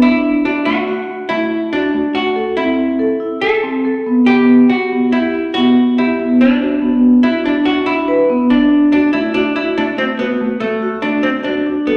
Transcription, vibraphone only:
0.02 D4
0.45 F#4
0.66 A3
0.88 F#4
1.30 A3
1.73 F#4
1.94 A3
2.36 A4
2.57 C4
2.99 A4
3.20 E4
3.42 A4
3.64 C4
3.85 A4
4.06 B3
4.28 B3
4.71 G4
4.92 B3
5.13 G4
5.56 B3
5.98 G4
6.19 B3
6.61 F#4
6.82 B3
7.23 F#4
7.44 D4
7.66 F#4
7.88 D4
8.08 B4
8.30 B3
8.50 D4
8.94 F#4
9.14 A3
9.36 F#4
9.78 A3
10.20 F#4
10.41 A3
10.82 F#4
11.04 A3
11.46 F#4
11.66 D4
11.87 A4

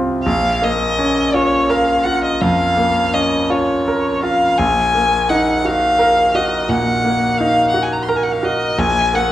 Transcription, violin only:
0.23 F5
0.64 D#5
1.34 C#5
1.70 F5
2.03 F#5
2.24 D#5
2.41 F5
3.13 D#5
3.51 C#5
4.23 F5
4.58 G#5
5.29 F#5
5.66 F5
6.35 D#5
6.69 F#5
7.37 F5
7.70 F#5
7.83 G#5
7.92 A#5
8.03 C6
8.08 A#5
8.16 G#5
8.23 F#5
8.32 F5
8.44 D#5
8.79 G#5
9.15 F#5

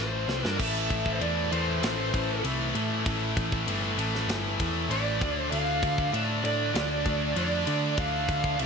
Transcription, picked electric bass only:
Already playing: A1
0.28 C2
0.44 G2
0.59 A1
0.90 A1
1.20 E2
1.52 E2
1.83 A1
2.14 A1
2.44 C2
2.75 A2
3.06 A1
3.37 A1
3.67 G1
3.98 A1
4.28 G1
4.60 E2
4.90 A1
5.22 D2
5.52 D2
5.83 D2
6.13 A2
6.44 A2
6.74 D2
7.06 D2
7.36 F2
7.67 D3
7.98 D2
8.29 D2
8.60 C2

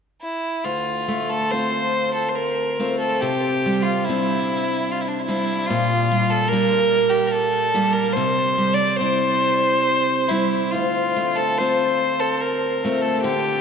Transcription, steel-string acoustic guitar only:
0.64 D2
1.08 A3
1.53 C4 F4
2.79 A3 C4 F4
3.22 C3
3.66 G3
4.09 G3 C4 D4
5.28 G3 C4 D4
5.70 A#2
6.12 G3
6.52 G3 A#3 D4
7.74 G3 A#3 D4
8.17 C3
8.58 G3
8.99 G3 C4 E4
10.30 G3 C4 E4
10.74 D2
11.16 A3
11.60 C4 F4
12.85 A3 C4 F4
13.24 D3

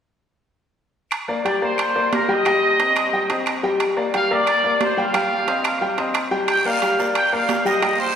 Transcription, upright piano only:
1.28 A#3 A#4 D5
1.45 G3 G4 G5
1.62 A#3 A#4 D5
1.95 A#3 A#4 D5
2.28 G3 G4 G5
2.46 G3 G4 G5
2.80 C4 C5 D#5
3.13 G3 G4 G5
3.29 C4 C5 D#5
3.63 G3 G4 G5
3.96 A#3 A#4 D5
4.14 G3 G4 G5
4.31 A#3 A#4 D5
4.64 A#3 A#4 D5
4.97 G3 G4 G5
5.14 G3 G4 G5
5.48 C4 C5 D#5
5.81 G3 G4 G5
5.98 C4 C5 D#5
6.31 G3 G4 G5
6.65 A#3 A#4 D5
6.82 G3 G4 G5
6.99 A#3 A#4 D5
7.32 A#3 A#4 D5
7.65 G3 G4 G5
7.82 G3 G4 G5

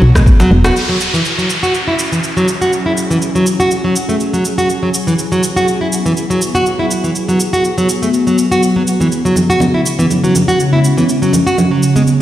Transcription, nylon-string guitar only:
0.15 G#3
0.40 F#3
0.64 F#4
0.89 F#3
1.14 E3
1.38 F#3
1.63 F#4
1.88 E4
2.12 E3
2.37 F#3
2.61 F#4
2.86 E4
3.11 E3
3.35 F#3
3.60 F#4
3.84 F#3
4.09 A3
4.33 F#3
4.58 F#4
4.83 F#3
5.07 E3
5.32 F#3
5.56 F#4
5.81 E4
6.06 E3
6.30 F#3
6.55 F#4
6.79 E4
7.04 E3
7.29 F#3
7.53 F#4
7.78 F#3
8.02 A3
8.27 F#3
8.52 F#4
8.76 F#3
9.01 E3
9.25 F#3
9.50 F#4
9.74 E4
9.99 E3
10.24 F#3
10.48 F#4
10.73 E4
10.97 E3
11.22 F#3
11.47 F#4
11.71 F#3
11.96 G#3

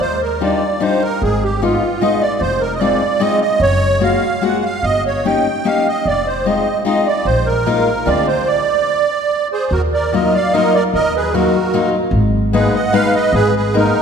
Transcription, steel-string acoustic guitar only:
0.41 G3 D4 D#4 F4
0.80 G3 D4 D#4 F4
1.62 G#3 B3 D#4 F4
2.01 G#3 B3 D#4 F4
2.81 G#3 C4 D#4 F4
3.20 G#3 C4 D#4 F4
4.00 G#3 A#3 F4 F#4
4.41 G#3 A#3 F4 F#4
5.25 A#3 C#4 D#4 G4
5.65 A#3 C#4 D#4 G4
6.46 G#3 C4 D#4 F4
6.85 G#3 C4 D#4 F4
7.66 G#3 A#3 D#4 F4
8.06 G#3 C4 D4 F4
10.13 F#3 A#3 D#4 F4
10.54 F#3 A#3 D#4 F4
11.34 F#3 A#3 D#4 F4
11.74 F#3 A#3 D#4 F4
12.53 G#3 A#3 B3 D#4
12.93 G#3 A#3 B3 D#4
13.74 G#3 A#3 B3 D#4

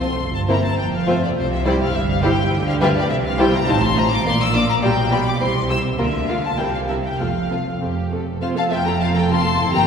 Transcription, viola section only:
0.49 A#3 C4
1.07 A3 C4
1.65 G3 E4
2.23 G3 E4
2.81 G3 F4
3.39 G3 E4
3.68 C4 D#4
3.96 C4 D#4
4.26 A#3 D4
4.55 A#3 D4
4.83 G3 F4
5.12 G3 F4
5.41 G3 E4
5.70 G3 E4
5.99 A#3 F4
6.28 A#3 F4
6.58 G3 C4
6.88 G3 C4
7.19 A3 C4
7.50 A3 C4
7.81 A3 C4
8.12 A3 C4
8.42 C4 F4
8.57 A3 A4
8.72 C4 F4
8.86 A3 A4
9.01 C4 F4
9.16 A3 A4
9.31 C4 F4
9.46 A3 A4
9.60 C4 E4
9.75 A#3 G4

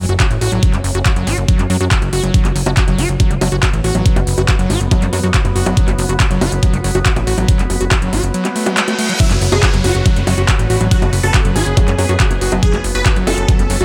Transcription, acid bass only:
0.09 F#4
0.20 F#4
0.41 F#4
0.52 F#3
0.63 F#3
0.73 G#3
0.95 F#4
1.06 F#4
1.16 F#3
1.27 F#4
1.49 F#3
1.59 G#3
1.70 F#3
1.81 F#4
1.91 F#4
2.13 F#4
2.24 F#3
2.34 F#3
2.45 G#3
2.66 F#4
2.77 F#4
2.88 F#3
2.99 F#4
3.20 F#3
3.31 G#3
3.41 F#3
3.52 F#4
3.63 F#4
3.84 F#4
3.95 F#3
4.06 F#3
4.16 G#3
4.38 F#4
4.48 F#4
4.59 F#3
4.70 F#4
4.91 F#3
5.02 G#3
5.13 F#3
5.24 F#4
5.34 F#4
5.56 F#4
5.66 F#3
5.77 F#3
5.88 G#3
6.09 F#4
6.20 F#4
6.31 F#3
6.41 F#4
6.63 F#3
6.73 G#3
6.84 F#3
6.95 F#4
7.06 F#4
7.27 F#4
7.38 F#3
7.48 F#3
7.59 G#3
7.81 F#4
7.91 F#4
8.02 F#3
8.13 F#4
8.34 F#3
8.45 G#3
8.56 A3
8.66 F#3
8.77 G#3
8.88 A3
8.99 A3
9.09 F#3
9.20 F#3
9.31 G#3
9.52 F#4
9.63 F#4
9.74 F#3
9.84 F#4
10.06 F#3
10.16 G#3
10.27 F#3
10.38 F#4
10.49 F#4
10.70 F#4
10.81 F#3
10.91 F#3
11.02 G#3
11.23 F#4
11.34 F#4
11.45 F#3
11.56 F#4
11.77 F#3
11.88 G#3
11.98 F#3
12.09 F#4
12.20 F#4
12.41 F#4
12.52 F#3
12.63 F#3
12.73 G#3
12.95 F#4
13.06 F#4
13.16 F#3
13.27 F#4
13.48 F#3
13.59 G#3
13.70 F#3
13.81 F#4

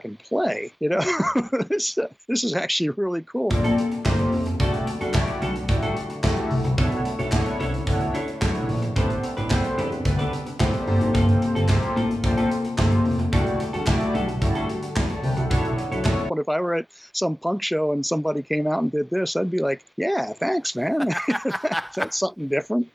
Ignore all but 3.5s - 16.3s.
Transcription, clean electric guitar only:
3.50 muted clean electric guitar stroke
3.64 A#3 C4 F4 A4
3.78 muted clean electric guitar stroke
3.92 muted clean electric guitar stroke
4.06 muted clean electric guitar stroke
4.19 muted clean electric guitar stroke
4.46 muted clean electric guitar stroke
4.60 G3 D4 F#4 A4
4.74 muted clean electric guitar stroke
4.87 muted clean electric guitar stroke
5.01 G3 D4 F#4 A4
5.15 muted clean electric guitar stroke
5.28 muted clean electric guitar stroke
5.42 G3 D4 F#4 A4
5.56 muted clean electric guitar stroke
5.69 muted clean electric guitar stroke
5.83 G3 D4 F#4 A4
5.97 muted clean electric guitar stroke
6.10 muted clean electric guitar stroke
6.24 muted clean electric guitar stroke
6.37 muted clean electric guitar stroke
6.65 muted clean electric guitar stroke
6.78 D4 E4 A4 C#5
6.92 muted clean electric guitar stroke
7.05 muted clean electric guitar stroke
7.19 D4 E4 A4 C#5
7.46 muted clean electric guitar stroke
7.60 D4 E4 A4 C#5
7.74 muted clean electric guitar stroke
7.87 muted clean electric guitar stroke
8.01 muted clean electric guitar stroke
8.14 D4 E4 A4 C#5
8.28 muted clean electric guitar stroke
8.41 muted clean electric guitar stroke
8.55 muted clean electric guitar stroke
8.82 muted clean electric guitar stroke
8.96 C4 D4 G4 B4
9.10 muted clean electric guitar stroke
9.23 muted clean electric guitar stroke
9.37 C4 D4 G4 B4
9.64 muted clean electric guitar stroke
9.78 C4 D4 G4 B4
9.92 muted clean electric guitar stroke
10.05 muted clean electric guitar stroke
10.19 C4 D4 G4 B4
10.33 muted clean electric guitar stroke
10.46 muted clean electric guitar stroke
10.60 muted clean electric guitar stroke
10.73 muted clean electric guitar stroke
11.01 muted clean electric guitar stroke
11.14 A#3 C4 F4 A4
11.28 muted clean electric guitar stroke
11.42 muted clean electric guitar stroke
11.55 A#3 C4 F4 A4
11.69 muted clean electric guitar stroke
11.83 muted clean electric guitar stroke
11.96 A#3 C4 F4 A4
12.10 muted clean electric guitar stroke
12.24 muted clean electric guitar stroke
12.37 A#3 C4 F4 A4
12.51 muted clean electric guitar stroke
12.64 muted clean electric guitar stroke
12.78 muted clean electric guitar stroke
12.92 muted clean electric guitar stroke
13.19 muted clean electric guitar stroke
13.32 G3 D4 F#4 A4
13.46 muted clean electric guitar stroke
13.60 muted clean electric guitar stroke
13.73 G3 D4 F#4 A4
14.01 muted clean electric guitar stroke
14.14 G3 D4 F#4 A4
14.28 muted clean electric guitar stroke
14.42 muted clean electric guitar stroke
14.55 G3 D4 F#4 A4
14.69 muted clean electric guitar stroke
14.83 muted clean electric guitar stroke
14.96 muted clean electric guitar stroke
15.10 muted clean electric guitar stroke
15.37 muted clean electric guitar stroke
15.50 D4 E4 A4 C#5
15.64 muted clean electric guitar stroke
15.78 muted clean electric guitar stroke
15.92 D4 E4 A4 C#5
16.05 muted clean electric guitar stroke
16.19 muted clean electric guitar stroke

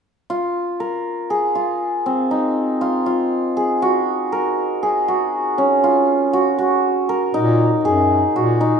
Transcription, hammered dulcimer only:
0.30 F4
0.80 A#4
1.30 G#4
1.55 F4
2.06 C4
2.31 D#4
2.81 F4
3.06 F4
3.57 G#4
3.82 F#4
4.32 A#4
4.83 G#4
5.08 F#4
5.58 C#4
5.84 F4
6.33 F#4
6.58 F#4
7.09 A#4
7.34 D#4
7.85 G#4
8.36 F#4
8.61 D#4

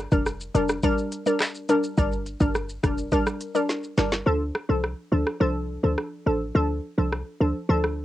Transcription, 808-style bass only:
0.12 F1
0.55 F1
1.98 G1
2.41 G1
2.84 F1
3.98 G1
4.26 D2
4.69 C2
5.12 D2
5.41 C2
5.84 D2
6.26 A1
6.55 D2
6.98 C2
7.40 D2
7.69 D2

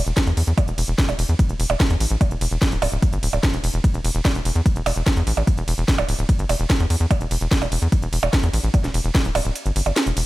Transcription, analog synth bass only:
0.07 E1
0.27 E2
0.37 E2
0.47 E2
0.68 E1
0.78 E1
0.88 E1
1.09 E1
1.19 E1
1.29 E2
1.49 E1
1.60 E1
1.70 E1
1.90 E2
2.00 A1
2.11 A1
2.31 E1
2.41 E1
2.51 E1
2.72 D1
2.82 D1
2.92 D1
3.13 G1
3.23 D1
3.33 D1
3.54 E1
3.64 E1
3.74 E1
3.94 E1
4.04 E1
4.15 E1
4.35 E1
4.45 E1
4.56 E2
4.76 E1
4.86 E1
4.96 E1
5.17 E2
5.27 A1
5.37 A1
5.58 E1
5.68 E1
5.78 E1
5.98 D1
6.09 D1
6.19 D1
6.39 G1
6.49 E1
6.60 E1
6.80 E2
6.90 E2
7.00 E2
7.21 E1
7.31 E1
7.41 E1
7.62 E1
7.72 E1
7.82 E2
8.02 E1
8.13 E1
8.23 E1
8.43 E2
8.54 A1
8.64 A1
8.84 E1
8.94 E1
9.04 E1
9.25 D1
9.35 D1
9.45 D1
9.66 G1
9.76 G1
9.86 G1
10.07 E1
10.17 E1

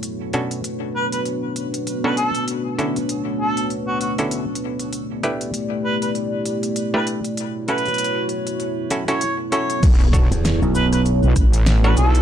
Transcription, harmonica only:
0.95 B4
1.13 B4
2.04 B4
2.17 A4
3.39 A4
3.87 F#4
4.01 F#4
5.84 B4
6.02 B4
6.95 B4
7.68 B4
9.09 C#5
9.51 C#5
10.75 B4
10.93 B4
11.84 B4
11.97 A4

